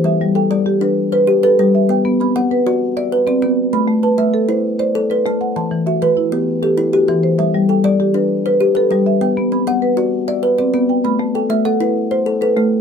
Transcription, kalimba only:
<<
  \new Staff \with { instrumentName = "Kalimba" } { \time 12/8 \key a \dorian \tempo 4. = 131 r4 a'4. r4 c''4 b'4. | r4 c'8 fis''4. r8 e''4 d''4. | r4 b'8 e''4. r8 d''4 c''4. | r4 fis'8 b'4. r8 a'4 g'4. |
r4 a'8 d''4. r8 c''4 b'4. | r4 c'8 fis''4. r8 e''4 d''4. | r4 a'8 e''8 fis''4. c''4 a'4. | }
  \new Staff \with { instrumentName = "Kalimba" } { \time 12/8 \key a \dorian g4 r8 g4 d'4 r8 g'4 g4 | b4 r8 b4 fis'4 r8 b'4 b4 | a4 r8 a4 e'4 r8 a'4 a4 | e4 r8 e4 b4 r8 e'4 e4 |
g4 r8 g4 d'4 r8 g'4 g4 | b4 r8 b4 fis'4 r8 b'4 b4 | a4 r8 a4 e'4 r8 a'4 a4 | }
>>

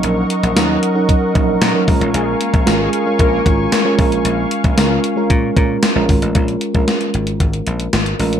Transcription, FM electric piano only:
\new Staff \with { instrumentName = "FM electric piano" } { \time 4/4 \key bes \minor \tempo 4 = 114 << { r2 r8 ees''8 bes''4 | r1 | r1 | r1 | } \\ { <ges des' ees' bes'>8. r16 <ges des' ees' bes'>8 r16 <ges des' ees' bes'>8 r16 <ges des' ees' bes'>8 r16 <ges des' ees' bes'>16 <aes des' f' bes'>8~ | <aes des' f' bes'>8. r16 <aes des' f' bes'>8 r16 <aes des' f' bes'>8 r16 <aes des' f' bes'>8 r16 <aes des' f' bes'>16 <aes des' f' bes'>8~ | <aes des' f' bes'>8. r16 <aes des' f' bes'>8 r16 <aes des' f' bes'>8 r16 <aes des' f' bes'>8 r16 <aes des' f' bes'>8 r16 | <aes des' f' bes'>8 r16 <aes des' f' bes'>4. r4 r16 <aes des' f' bes'>8 | } >> }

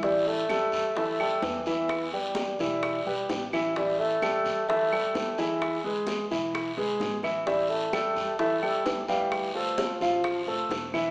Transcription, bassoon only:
\new Staff \with { instrumentName = "Bassoon" } { \clef bass \time 4/4 \key e \phrygian \tempo 4 = 130 g8 a4. a4 e8 e8~ | e8 g2. r8 | g8 a4. a4. gis8~ | gis8 r2. r8 |
g8 a4. a4 e8 e8~ | e8 f2. r8 | }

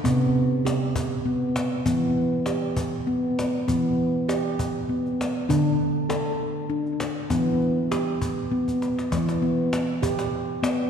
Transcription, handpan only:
\new Staff \with { instrumentName = "Handpan" } { \time 3/4 \key e \minor \tempo 4 = 99 << { b4 g'4 b4 | b4 g'4 b4 | b4 g'4 b4 | d'4 a'4 d'4 |
b4 g'4 b4 | r8 b4 g'4 b8 | } \\ { c2 r4 | e2 r4 | e2 r4 | d2 r4 |
e2 r4 | e2 r4 | } >> }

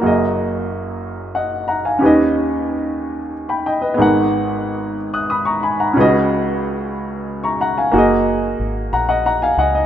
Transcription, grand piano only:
\new Staff \with { instrumentName = "Grand piano" } { \time 6/8 \key fis \major \tempo 4. = 61 << { r2 <dis'' fis''>8 <fis'' ais''>16 <eis'' gis''>16~ | <eis'' gis''>16 r2 <g'' b''>16 <dis'' g''>16 <b' dis''>16~ | <b' dis''>16 r4. <dis''' fis'''>16 <b'' dis'''>16 <ais'' cis'''>16 <gis'' b''>16 <fis'' ais''>16~ | <fis'' ais''>16 r2 <ais'' cis'''>16 <fis'' ais''>16 <eis'' gis''>16~ |
<eis'' gis''>16 r4 r16 <fis'' ais''>16 <dis'' fis''>16 <fis'' ais''>16 <eis'' gis''>16 <dis'' fis''>16 dis''16 | } \\ { <fis,, fis, ais fis' gis' dis''>2. | <dis, dis cis' g' b' dis''>2. | <gis,, gis, b gis' ais' fis''>2. | <cis, cis cis' eis' fis' b' dis''>2. |
<ais fis' gis' dis''>2. | } >> }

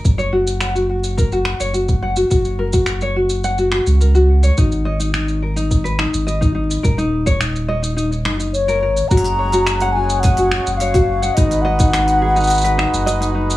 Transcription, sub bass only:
\new Staff \with { instrumentName = "Sub bass" } { \clef bass \time 4/4 \key fis \major \tempo 4 = 106 fis,,2~ fis,,8. fis,,4~ fis,,16 | fis,,2~ fis,,8. cis,4~ cis,16 | gis,,2~ gis,,8. gis,,4~ gis,,16 | dis,,2~ dis,,8 fis,,4 gis,,16 r16 |
fis,,2~ fis,,8. fis,,4~ fis,,16 | gis,,2~ gis,,8. fis,,4~ fis,,16 | }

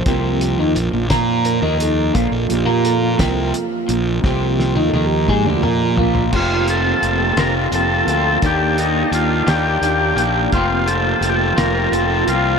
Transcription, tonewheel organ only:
<<
  \new Staff \with { instrumentName = "Tonewheel organ" } { \time 6/8 \key f \mixolydian \tempo 4. = 57 bes'8 r4. bes'8 a'8~ | a'8 g'8 a'8 bes'8 r4 | r8 f'8 a'16 g'8. f'4 | r2. |
r2. | r2. | }
  \new Staff \with { instrumentName = "Tonewheel organ" } { \time 6/8 \key f \mixolydian <f bes f'>4. r4. | <f bes f'>2. | <f bes f'>2. | r2. |
r2. | r2. | }
>>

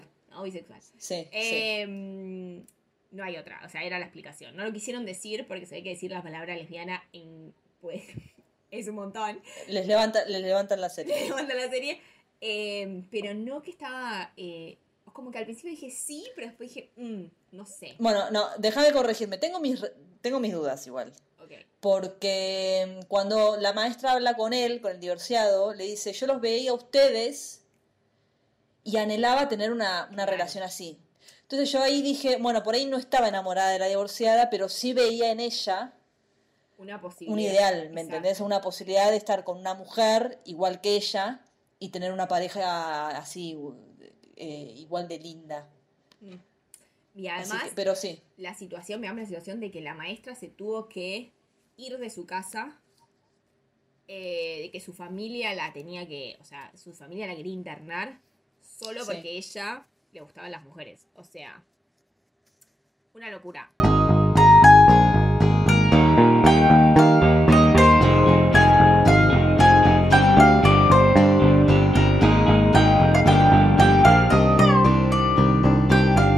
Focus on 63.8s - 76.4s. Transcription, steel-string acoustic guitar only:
\new Staff \with { instrumentName = "Steel-string acoustic guitar" } { \time 4/4 \key c \minor \tempo 4 = 114 <aes bes ees' aes'>4 <aes bes ees' aes'>4 <aes bes ees' aes'>4 <aes bes ees' aes'>8 <bes ees' aes'>8 | <ees bes ees' g'>4 <ees bes ees' g'>4 <ees bes ees' g'>4 <ees bes ees' g'>4 | <f, c ees aes c' aes'>8 <ees aes c' aes'>8 <ees aes c' aes'>4 <f, c ees aes c' aes'>4 <ees aes c' aes'>8 <ees aes c' aes'>8 | <g, d g c' d' g'>8 <g c' d' g'>8 <g c' d' g'>4 <g, d g c' d' g'>4 <g c' d' g'>4 |
<aes bes ees' aes'>4 <aes bes ees' aes'>4 <g, d f bes d' g'>4 <f bes d' g'>8 <f bes d' g'>8 | <c ees c' d' g'>8 <c' d' g'>8 <c ees c' d' g'>4 <ees c' d' g'>8 <c' d' g'>8 <c ees c' d' g'>8 <c' d' g'>8 | }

